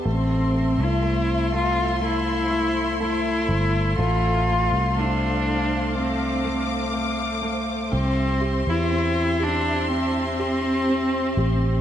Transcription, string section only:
0.05 7.89 A4 medium
0.05 11.80 C5 soft
0.05 3.95 E5 soft
0.05 5.91 C6 medium
3.98 7.88 F5 medium
5.94 7.90 D6 medium
7.91 11.80 G4 medium
7.91 11.80 E5 soft
7.91 11.80 C6 medium

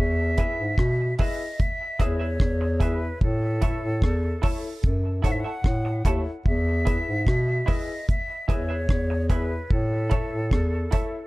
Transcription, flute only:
0.00 1.15 E5 loud
1.20 1.62 D#5 medium
1.61 2.03 E5 medium
2.01 2.83 C#5 medium
2.82 3.22 B4 medium
3.22 4.94 A4 medium
5.25 5.33 F#5 loud
5.32 5.41 E5 medium
5.40 6.06 F#5 medium
6.46 7.70 E5 medium
7.69 8.09 D#5 medium
8.09 8.47 E5 medium
8.50 9.27 C#5 loud
9.31 9.73 B4 medium
9.72 11.27 A4 medium

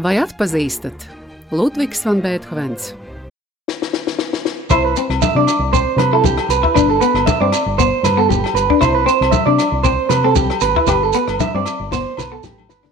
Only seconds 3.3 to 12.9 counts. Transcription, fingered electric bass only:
4.70 4.94 C2 medium
5.09 5.20 C2 medium
5.35 5.46 C3 medium
5.59 5.84 C2 medium
5.96 6.21 C3 medium
6.24 6.37 C2 medium
6.49 6.62 C2 medium
6.76 7.00 G1 medium
7.14 7.25 G1 medium
7.40 7.51 G2 medium
7.66 7.90 G1 medium
8.03 8.28 G2 medium
8.30 8.43 G1 medium
8.54 8.68 G1 medium
8.82 9.06 C2 medium
9.21 9.32 C2 medium
9.46 9.58 C3 medium
9.72 9.96 C2 medium
10.09 10.34 C3 medium
10.36 10.49 C2 loud
10.61 10.75 G#1 medium
10.88 11.12 G1 medium
11.27 11.39 G1 medium
11.54 11.65 G2 medium
11.79 12.04 G1 medium
12.17 12.41 B1 medium
12.44 12.67 A1 medium
12.69 12.91 G1 medium

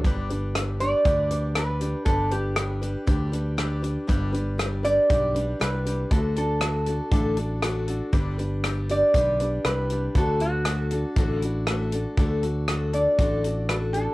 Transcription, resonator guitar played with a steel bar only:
0.80 1.52 D5 medium
1.56 2.05 B4 medium
2.05 2.32 A4 medium
2.32 3.79 G4 medium
4.84 5.63 D5 loud
5.61 6.12 B4 medium
6.12 6.19 A4 medium
6.38 7.85 A4 medium
8.91 9.68 D5 loud
9.65 10.17 B4 medium
10.18 10.42 A4 medium
10.41 11.39 F#4 medium
11.39 11.88 E4 medium
12.94 13.71 D5 medium
13.69 13.76 B4 medium
13.93 14.13 A4 medium

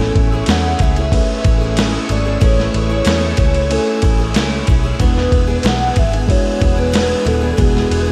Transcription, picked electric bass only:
0.16 0.42 A1 loud
0.48 0.74 E2 loud
0.80 1.19 C#2 medium
1.45 1.97 A1 loud
2.10 2.36 G#1 loud
2.42 2.68 A1 loud
2.75 3.00 A1 loud
3.07 3.32 E2 loud
3.38 3.77 C#2 medium
4.03 4.35 A1 loud
4.35 4.61 C#2 loud
4.68 4.94 B1 medium
5.00 5.26 E1 loud
5.32 5.58 E1 loud
5.64 5.90 B1 loud
5.97 6.35 G#1 loud
6.62 7.13 E1 loud
7.26 7.52 D#1 medium
7.59 7.84 E1 loud
7.91 8.11 E1 medium

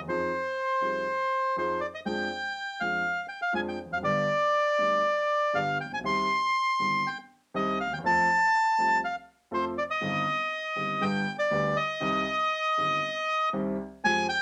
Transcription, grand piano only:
0.01 0.08 E2 medium
0.08 0.29 F2 medium
0.08 0.29 F3 medium
0.08 0.29 C4 soft
0.08 0.29 D#4 soft
0.08 0.29 G#4 medium
0.81 1.03 C2 soft
0.81 1.03 C3 soft
0.81 1.03 F3 soft
0.81 1.03 C4 soft
0.81 1.03 D#4 soft
0.81 1.03 G#4 soft
1.56 1.78 F2 medium
1.56 1.78 F3 medium
1.56 1.78 C4 soft
1.56 1.78 D#4 soft
1.56 1.78 G#4 medium
2.06 2.27 F2 medium
2.06 2.27 F3 medium
2.06 2.27 G#3 soft
2.06 2.27 D4 medium
2.06 2.27 G#4 medium
2.81 3.02 F2 soft
2.81 3.02 F3 soft
2.81 3.01 G#3 soft
2.81 3.02 D4 soft
2.81 3.02 G#4 soft
3.53 3.75 F2 medium
3.53 3.75 F3 medium
3.53 3.75 G#3 soft
3.53 3.75 D4 soft
3.53 3.75 G#4 medium
3.85 3.92 E2 soft
3.91 3.98 F2 medium
3.97 4.04 F#2 medium
4.02 4.24 G1 medium
4.02 4.24 G2 medium
4.02 4.24 D3 medium
4.02 4.24 G3 soft
4.02 4.24 B3 medium
4.02 4.24 G4 medium
4.78 5.00 D2 soft
4.78 5.00 D3 soft
4.78 4.99 G3 soft
4.78 5.00 B3 soft
4.78 5.00 G4 soft
5.53 5.75 G1 medium
5.53 5.75 G2 medium
5.53 5.75 D3 medium
5.53 5.75 G3 soft
5.53 5.75 B3 soft
5.53 5.75 G4 medium
5.85 5.92 A1 soft
5.92 5.98 A#1 soft
5.99 6.05 B1 soft
6.04 6.26 C2 medium
6.04 6.26 C3 medium
6.04 6.25 D#3 medium
6.04 6.25 G3 soft
6.04 6.26 C4 soft
6.04 6.26 G4 medium
6.79 7.01 G1 soft
6.79 7.01 G2 soft
6.79 7.01 D#3 soft
6.79 7.01 G3 soft
6.79 7.01 C4 soft
6.79 7.01 G4 soft
7.54 7.76 C2 medium
7.54 7.76 C3 medium
7.54 7.76 D#3 medium
7.54 7.76 G3 medium
7.54 7.76 C4 medium
7.54 7.76 G4 medium
7.87 7.93 D2 soft
7.92 7.99 D#2 soft
7.98 8.05 E2 medium
8.04 8.25 F2 medium
8.04 8.25 F3 medium
8.04 8.25 A3 medium
8.04 8.25 C4 soft
8.04 8.25 A4 medium
8.78 9.00 C2 soft
8.78 9.00 C3 soft
8.78 9.00 F3 soft
8.78 8.99 A3 soft
8.78 9.00 C4 soft
8.78 9.00 A4 soft
9.51 9.73 F2 medium
9.51 9.73 F3 medium
9.51 9.73 A3 soft
9.51 9.73 C4 medium
9.51 9.73 A4 medium
10.01 10.23 G1 medium
10.01 10.23 G2 medium
10.01 10.23 D#3 medium
10.01 10.23 G3 medium
10.01 10.23 C4 medium
10.01 10.23 G4 medium
10.76 10.98 G1 soft
10.76 10.97 G2 soft
10.76 10.97 D#3 soft
10.76 10.98 G3 soft
10.76 10.97 C4 soft
10.76 10.97 G4 soft
11.01 11.22 G1 medium
11.01 11.22 G2 medium
11.01 11.22 D3 medium
11.01 11.22 G3 medium
11.01 11.22 B3 medium
11.01 11.23 G4 medium
11.51 11.72 D2 medium
11.51 11.72 D3 medium
11.51 11.72 G3 medium
11.51 11.72 B3 medium
11.51 11.72 G4 medium
12.00 12.22 C2 medium
12.00 12.22 C3 medium
12.00 12.22 D#3 medium
12.00 12.22 G3 medium
12.00 12.22 C4 medium
12.00 12.22 G4 medium
12.78 12.98 G1 medium
12.78 12.98 G2 soft
12.78 12.98 D#3 soft
12.78 12.98 G3 soft
12.78 12.98 C4 soft
12.78 12.99 G4 soft
13.53 13.75 C2 medium
13.53 13.75 C3 medium
13.53 13.74 D#3 medium
13.53 13.75 G3 medium
13.53 13.75 C4 medium
13.53 13.75 G4 medium
14.04 14.25 F2 medium
14.04 14.25 F3 medium
14.04 14.25 G#3 medium
14.04 14.25 C4 medium
14.04 14.25 G4 medium

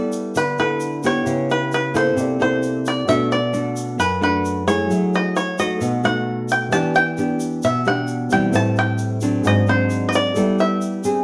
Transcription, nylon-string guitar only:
0.00 0.33 G3 medium
0.00 0.35 B3 medium
0.00 0.35 E4 medium
0.00 0.36 A4 medium
0.36 1.24 D3 medium
0.59 1.00 B3 medium
0.59 1.01 E4 medium
0.59 1.01 A4 medium
1.04 1.91 B3 medium
1.04 1.92 E4 medium
1.04 1.92 G4 medium
1.26 2.15 C#3 medium
1.94 2.36 A#3 medium
1.94 2.36 E4 medium
1.94 2.37 A4 medium
2.16 3.06 C3 medium
2.39 3.06 A#3 medium
2.39 3.07 E4 medium
2.39 3.07 A4 medium
3.08 3.97 B2 medium
3.08 3.38 A3 medium
3.08 3.38 D4 medium
3.08 3.38 F#4 medium
3.53 3.99 A3 medium
3.53 3.99 D4 medium
3.53 3.99 F#4 medium
3.98 4.87 F#2 medium
4.21 4.63 A3 medium
4.21 4.64 D4 medium
4.21 4.64 F#4 medium
4.67 5.55 A3 medium
4.67 5.55 E4 medium
4.67 5.55 G#4 medium
4.90 5.79 F#3 medium
5.59 6.01 A3 medium
5.59 6.01 D#4 medium
5.59 6.01 F#4 medium
5.81 6.70 B2 medium
6.04 6.70 A3 medium
6.04 6.71 D#4 medium
6.04 6.71 F#4 medium
6.72 7.61 E3 medium
6.72 7.01 B3 medium
6.72 7.01 D4 medium
6.72 7.02 G4 medium
7.18 7.63 B3 medium
7.18 7.63 D4 medium
7.18 7.63 G4 medium
7.64 8.52 B2 medium
7.86 8.28 B3 medium
7.86 8.28 D4 medium
7.86 8.28 G4 medium
8.32 9.19 G3 medium
8.32 9.19 C4 medium
8.32 9.19 E4 medium
8.53 9.42 A2 medium
9.22 9.64 F#3 medium
9.22 9.64 C4 medium
9.22 9.64 D4 medium
9.45 10.33 G#2 medium
9.68 10.34 F#3 medium
9.68 10.34 C4 medium
9.68 10.34 D4 medium
10.36 11.24 G3 medium
10.36 11.00 B3 medium
10.36 11.01 E4 medium
10.36 11.01 A4 medium
11.04 11.24 C4 medium
11.04 11.24 D4 medium
11.04 11.24 G#4 medium

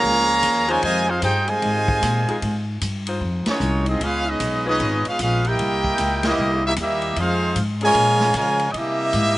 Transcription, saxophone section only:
0.00 0.24 G#3 loud
0.00 0.24 C#4 medium
0.00 0.24 F4 medium
0.00 0.24 G#4 loud
0.68 1.20 G#3 loud
0.68 1.20 D#4 loud
0.68 1.20 F4 loud
0.68 1.20 C5 loud
1.23 1.84 D#4 medium
1.23 1.83 F4 medium
1.23 1.83 G#4 medium
1.23 1.84 C5 loud
2.28 2.38 G#3 loud
2.28 2.38 D#4 medium
2.28 2.38 F4 medium
2.28 2.38 G#4 loud
3.07 3.58 G#3 medium
3.07 3.59 D#4 medium
3.07 3.59 F4 medium
3.07 3.59 C5 loud
4.66 5.17 G#3 loud
4.66 5.17 C#4 medium
4.66 5.17 F4 medium
4.66 5.17 B4 loud
6.24 6.75 E3 loud
6.24 6.76 C4 medium
6.24 6.75 A#4 loud
6.24 6.75 D#5 medium
7.81 8.33 F3 loud
7.81 8.33 A#3 medium
7.81 8.33 C#4 loud
7.81 8.32 G#4 loud

